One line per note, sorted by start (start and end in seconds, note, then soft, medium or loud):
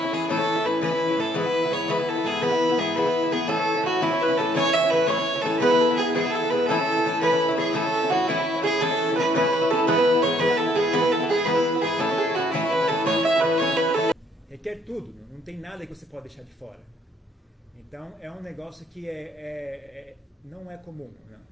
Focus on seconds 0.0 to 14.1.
0.00 0.15 E4 medium
0.00 0.12 E4 medium
0.04 0.12 E3 soft
0.04 0.12 C#4 soft
0.11 0.28 A2 medium
0.11 0.29 E3 medium
0.11 0.29 C#4 medium
0.11 0.29 E4 medium
0.11 0.29 G#4 medium
0.29 0.39 A2 medium
0.29 0.39 E3 medium
0.29 0.38 C#4 medium
0.29 0.36 E4 medium
0.29 0.67 A4 loud
0.37 0.57 E3 soft
0.37 0.56 C#4 soft
0.37 0.54 E4 soft
0.55 0.64 E3 soft
0.55 0.65 C#4 soft
0.55 0.65 E4 medium
0.65 0.80 A2 medium
0.65 0.81 E3 medium
0.65 0.82 C#4 soft
0.65 0.83 E4 medium
0.65 0.82 B4 medium
0.81 0.92 A2 medium
0.81 0.92 E3 medium
0.81 0.91 C#4 medium
0.81 0.89 E4 medium
0.81 1.22 B4 medium
0.90 1.10 E3 soft
0.90 1.09 C#4 soft
0.90 1.07 E4 medium
1.08 1.17 E3 soft
1.08 1.18 C#4 soft
1.08 1.18 E4 medium
1.17 1.34 A2 medium
1.17 1.34 E3 soft
1.17 1.35 C#4 medium
1.17 1.35 E4 medium
1.17 1.37 A4 medium
1.34 1.45 G#2 medium
1.34 1.45 E3 medium
1.34 1.44 B3 medium
1.34 1.43 E4 medium
1.34 1.74 B4 loud
1.44 1.64 E3 soft
1.44 1.63 B3 soft
1.44 1.61 E4 soft
1.62 1.71 E3 soft
1.62 1.71 B3 soft
1.62 1.72 E4 medium
1.70 1.87 G#2 medium
1.70 1.88 E3 medium
1.70 1.88 B3 medium
1.70 1.88 E4 medium
1.70 1.92 C#5 medium
1.88 1.98 G#2 medium
1.88 1.99 E3 medium
1.88 1.99 B3 medium
1.88 1.97 E4 medium
1.88 2.11 B4 medium
1.98 2.17 E3 soft
1.98 2.16 B3 soft
1.98 2.14 E4 soft
2.09 2.28 A4 medium
2.15 2.25 E3 soft
2.15 2.25 B3 soft
2.15 2.25 E4 medium
2.24 2.40 G#2 medium
2.24 2.41 E3 medium
2.24 2.42 B3 medium
2.24 2.42 E4 medium
2.24 2.44 G#4 medium
2.41 2.52 G#2 medium
2.41 2.52 E3 medium
2.41 2.50 B3 medium
2.41 2.49 E4 medium
2.41 2.81 B4 loud
2.50 2.71 E3 soft
2.50 2.70 B3 medium
2.50 2.68 E4 soft
2.69 2.77 E3 soft
2.69 2.79 B3 soft
2.69 2.78 E4 medium
2.78 2.96 G#2 medium
2.78 2.96 E3 medium
2.78 2.97 B3 medium
2.78 2.97 E4 medium
2.78 2.98 G#4 medium
2.96 3.06 G#2 medium
2.96 3.06 E3 medium
2.96 3.06 B3 medium
2.96 3.04 E4 medium
2.96 3.34 B4 loud
3.05 3.24 E3 soft
3.05 3.24 B3 soft
3.05 3.22 E4 soft
3.23 3.30 E3 soft
3.23 3.32 B3 soft
3.23 3.32 E4 medium
3.31 3.47 G#2 soft
3.31 3.47 E3 medium
3.31 3.48 B3 medium
3.31 3.48 E4 medium
3.31 3.50 G#4 medium
3.47 3.58 A2 medium
3.47 3.58 E3 medium
3.47 3.58 C#4 medium
3.47 3.55 E4 medium
3.47 3.85 A4 loud
3.47 3.86 A4 medium
3.57 3.76 E3 soft
3.57 3.75 C#4 soft
3.57 3.74 E4 soft
3.75 3.82 E3 soft
3.75 3.84 C#4 medium
3.75 3.84 E4 medium
3.83 4.00 A2 medium
3.83 4.01 E3 medium
3.83 4.01 C#4 medium
3.83 4.02 E4 medium
3.83 4.05 F#4 medium
3.83 4.02 F#4 medium
4.01 4.11 A2 medium
4.01 4.12 E3 medium
4.01 4.11 C#4 medium
4.01 4.09 E4 medium
4.01 4.23 E4 medium
4.01 4.20 E4 medium
4.11 4.30 E3 soft
4.11 4.29 C#4 soft
4.11 4.27 E4 soft
4.22 4.40 B4 medium
4.22 4.39 B4 medium
4.28 4.37 E3 soft
4.28 4.37 C#4 soft
4.28 4.38 E4 medium
4.37 4.53 A2 medium
4.37 4.54 E3 soft
4.37 4.55 C#4 medium
4.37 4.56 E4 soft
4.37 4.56 A4 medium
4.37 4.55 A4 medium
4.55 4.65 A2 medium
4.55 4.65 E3 medium
4.55 4.65 C#4 medium
4.55 4.63 E4 medium
4.55 4.75 C#5 loud
4.55 4.74 C#5 loud
4.64 4.84 E3 soft
4.64 4.83 C#4 soft
4.64 4.81 E4 soft
4.74 4.92 E5 medium
4.74 4.90 E5 medium
4.82 4.91 E3 soft
4.82 4.92 C#4 soft
4.82 4.91 E4 soft
4.90 5.06 A2 soft
4.90 5.06 E3 medium
4.90 5.07 C#4 medium
4.90 5.08 E4 medium
4.90 5.09 B4 medium
5.07 5.18 A2 medium
5.07 5.18 E3 medium
5.07 5.17 C#4 medium
5.07 5.16 E4 medium
5.07 5.43 C#5 loud
5.07 5.43 C#5 medium
5.17 5.36 E3 soft
5.17 5.34 C#4 soft
5.17 5.33 E4 medium
5.34 5.44 E3 soft
5.34 5.44 C#4 soft
5.34 5.44 E4 medium
5.42 5.59 A2 medium
5.42 5.59 E3 medium
5.42 5.61 C#4 medium
5.42 5.59 A4 medium
5.42 5.61 A4 medium
5.46 5.61 E4 medium
5.60 5.70 G#2 medium
5.60 5.71 E3 medium
5.60 5.71 B3 medium
5.60 5.69 E4 medium
5.60 5.94 B4 loud
5.60 5.80 B4 medium
5.70 5.90 E3 soft
5.70 5.89 B3 soft
5.70 5.88 E4 soft
5.81 5.97 A4 medium
5.89 5.97 E3 soft
5.89 5.98 B3 medium
5.89 5.98 E4 medium
5.96 6.13 G#2 medium
5.96 6.14 E3 medium
5.96 6.15 B3 medium
5.96 6.13 G#4 medium
5.96 6.14 G#4 medium
6.00 6.15 E4 soft
6.14 6.24 G#2 medium
6.14 6.25 E3 medium
6.14 6.25 B3 medium
6.14 6.24 E4 medium
6.14 6.32 G#4 medium
6.14 6.33 G#4 medium
6.25 6.44 E3 soft
6.25 6.43 B3 soft
6.25 6.42 E4 medium
6.31 6.52 A4 loud
6.35 6.50 A4 medium
6.43 6.51 E3 soft
6.43 6.52 B3 soft
6.43 6.52 E4 soft
6.50 6.68 G#2 soft
6.50 6.69 E3 medium
6.50 6.70 B3 medium
6.50 6.70 E4 soft
6.50 6.68 B4 medium
6.50 6.67 B4 medium
6.66 6.78 A2 medium
6.66 6.79 E3 medium
6.66 7.21 A4 loud
6.66 7.54 A4 medium
6.70 6.79 C#4 medium
6.70 6.77 E4 loud
6.78 6.98 E3 soft
6.78 6.96 C#4 soft
6.78 6.95 E4 soft
6.96 7.05 E3 soft
6.96 7.05 C#4 soft
6.96 7.05 E4 soft
7.05 7.20 A2 soft
7.05 7.21 E3 medium
7.05 7.22 C#4 medium
7.05 7.22 E4 medium
7.21 7.31 A2 medium
7.21 7.31 E3 medium
7.21 7.31 C#4 medium
7.21 7.29 E4 medium
7.21 7.55 B4 loud
7.21 7.56 B4 medium
7.30 7.50 E3 medium
7.30 7.49 C#4 medium
7.30 7.47 E4 soft
7.48 7.57 E3 soft
7.48 7.57 C#4 soft
7.48 7.57 E4 medium
7.57 7.72 A2 medium
7.57 7.73 E3 medium
7.57 7.73 C#4 medium
7.57 7.74 E4 medium
7.57 7.74 G#4 medium
7.57 7.78 G#4 medium
7.73 7.83 A2 medium
7.73 7.84 E3 medium
7.73 7.84 C#4 medium
7.73 7.83 E4 medium
7.73 8.08 A4 medium
7.73 8.14 A4 medium
7.84 8.03 E3 soft
7.84 8.03 C#4 soft
7.84 8.01 E4 soft
8.02 8.09 E3 soft
8.02 8.10 C#4 soft
8.02 8.11 E4 medium
8.10 8.27 A2 soft
8.10 8.28 E3 medium
8.10 8.28 C#4 medium
8.10 8.29 E4 medium
8.10 8.26 F#4 medium
8.10 8.30 F#4 medium
8.28 8.38 A2 medium
8.28 8.38 E3 medium
8.28 8.38 C#4 medium
8.28 8.63 E4 medium
8.28 8.62 E4 medium
8.28 8.37 E4 medium
8.38 8.56 E3 soft
8.38 8.54 C#4 soft
8.38 8.53 E4 medium
8.54 8.63 E3 soft
8.54 8.63 C#4 soft
8.54 8.64 E4 medium
8.62 8.80 A2 medium
8.62 8.80 E3 medium
8.62 8.81 C#4 medium
8.62 8.81 E4 medium
8.62 8.81 G#4 medium
8.62 8.83 G#4 medium
8.80 8.90 A2 medium
8.80 8.91 E3 medium
8.80 8.90 C#4 medium
8.80 8.89 E4 medium
8.80 9.14 A4 medium
8.80 9.18 A4 loud
8.90 9.10 E3 soft
8.90 9.09 C#4 soft
8.90 9.07 E4 soft
9.08 9.17 E3 soft
9.08 9.18 C#4 medium
9.08 9.17 E4 medium
9.16 9.34 A2 soft
9.16 9.35 E3 medium
9.16 9.35 C#4 medium
9.16 9.32 B4 medium
9.16 9.34 B4 medium
9.20 9.36 E4 medium
9.34 9.44 A2 medium
9.34 9.45 E3 medium
9.34 9.44 C#4 medium
9.34 9.43 E4 medium
9.34 9.72 B4 medium
9.34 9.52 B4 medium
9.44 9.62 E3 soft
9.44 9.62 C#4 soft
9.44 9.60 E4 soft
9.53 9.70 B4 medium
9.61 9.70 E3 soft
9.61 9.71 C#4 soft
9.61 9.70 E4 medium
9.70 9.87 A2 medium
9.70 9.87 E3 medium
9.70 9.88 C#4 medium
9.70 9.89 E4 medium
9.70 9.85 A4 medium
9.70 9.88 A4 medium
9.86 9.97 G#2 medium
9.86 9.97 E3 medium
9.86 9.97 B3 medium
9.86 9.96 E4 medium
9.86 10.24 B4 loud
9.86 10.21 B4 medium
9.98 10.15 E3 soft
9.98 10.14 B3 soft
9.98 10.12 E4 soft
10.14 10.23 E3 soft
10.14 10.24 B3 soft
10.14 10.23 E4 medium
10.22 10.37 G#2 medium
10.22 10.38 E3 medium
10.22 10.39 B3 medium
10.22 10.40 E4 medium
10.22 10.42 C#5 medium
10.22 10.39 C#5 medium
10.38 10.49 G#2 medium
10.38 10.49 E3 medium
10.38 10.48 B3 medium
10.38 10.47 E4 medium
10.38 10.59 B4 loud
10.38 10.58 B4 medium
10.48 10.68 E3 soft
10.48 10.67 B3 soft
10.48 10.65 E4 medium
10.57 10.78 A4 medium
10.57 10.75 A4 medium
10.66 10.75 E3 soft
10.66 10.76 B3 soft
10.66 10.76 E4 medium
10.75 10.92 G#2 medium
10.75 10.92 E3 soft
10.75 10.93 B3 medium
10.75 10.93 E4 medium
10.75 10.92 G#4 medium
10.75 10.95 G#4 medium
10.93 11.03 G#2 medium
10.93 11.03 E3 medium
10.93 11.03 B3 medium
10.93 11.01 E4 medium
10.93 11.12 B4 medium
10.93 11.13 B4 loud
11.02 11.22 E3 soft
11.02 11.21 B3 soft
11.02 11.18 E4 soft
11.12 11.28 A4 medium
11.12 11.29 A4 medium
11.20 11.29 E3 soft
11.20 11.30 B3 soft
11.20 11.29 E4 medium
11.28 11.45 G#2 medium
11.28 11.46 E3 medium
11.28 11.47 B3 soft
11.28 11.47 E4 medium
11.28 11.47 G#4 medium
11.28 11.46 G#4 medium
11.45 11.56 G#2 medium
11.45 11.56 E3 medium
11.45 11.56 B3 medium
11.45 11.54 E4 medium
11.45 11.81 B4 medium
11.45 11.80 B4 medium
11.55 11.75 E3 soft
11.55 11.74 B3 soft
11.55 11.72 E4 soft
11.73 11.82 E3 soft
11.73 11.83 B3 soft
11.73 11.82 E4 soft
11.81 11.98 G#2 medium
11.81 11.98 E3 medium
11.81 12.00 B3 medium
11.81 11.98 G#4 medium
11.81 12.02 G#4 medium
11.86 12.00 E4 medium
11.99 12.09 A2 medium
11.99 12.09 E3 medium
11.99 12.09 C#4 medium
11.99 12.08 E4 medium
11.99 12.19 A4 medium
11.99 12.37 A4 medium
12.09 12.29 E3 soft
12.09 12.28 C#4 soft
12.09 12.26 E4 soft
12.18 12.34 G#4 medium
12.27 12.36 E3 soft
12.27 12.37 C#4 soft
12.27 12.36 E4 medium
12.35 12.53 A2 medium
12.35 12.53 E3 soft
12.35 12.53 C#4 medium
12.35 12.53 F#4 medium
12.35 12.52 F#4 medium
12.39 12.54 E4 medium
12.52 12.63 A2 medium
12.52 12.63 E3 medium
12.52 12.63 C#4 medium
12.52 12.72 E4 medium
12.52 12.70 E4 medium
12.52 12.62 E4 medium
12.63 12.82 E3 soft
12.63 12.81 C#4 soft
12.63 12.80 E4 medium
12.70 12.89 B4 loud
12.70 12.88 B4 medium
12.81 12.90 E3 soft
12.81 12.90 C#4 soft
12.81 12.89 E4 medium
12.88 13.05 A2 soft
12.88 13.05 E3 medium
12.88 13.06 C#4 medium
12.88 13.05 A4 medium
12.88 13.06 A4 medium
12.92 13.07 E4 medium
13.06 13.15 A2 medium
13.06 13.16 E3 medium
13.06 13.16 C#4 medium
13.06 13.15 E4 medium
13.06 13.23 C#5 loud
13.06 13.26 C#5 medium
13.16 13.35 E3 soft
13.16 13.35 C#4 soft
13.16 13.33 E4 medium
13.25 13.42 E5 medium
13.34 13.42 E3 soft
13.34 13.43 C#4 medium
13.34 13.42 E4 soft
13.40 13.58 A2 soft
13.40 13.60 E3 medium
13.40 13.59 B4 medium
13.40 13.57 B4 medium
13.44 13.60 C#4 medium
13.44 13.61 E4 medium
13.58 13.69 A2 medium
13.58 13.69 E3 medium
13.58 13.70 C#4 medium
13.58 13.79 C#5 loud
13.58 13.76 C#5 medium
13.62 13.68 E4 medium
13.69 13.88 E3 soft
13.69 13.88 C#4 soft
13.69 13.86 E4 medium
13.76 13.94 B4 medium
13.76 13.96 B4 medium
13.87 13.96 E3 soft
13.87 13.96 C#4 soft
13.87 13.95 E4 medium
13.94 14.11 A2 medium
13.94 14.12 E3 medium
13.94 14.12 A4 medium
13.94 14.11 A4 loud
13.98 14.12 C#4 medium
13.98 14.12 E4 medium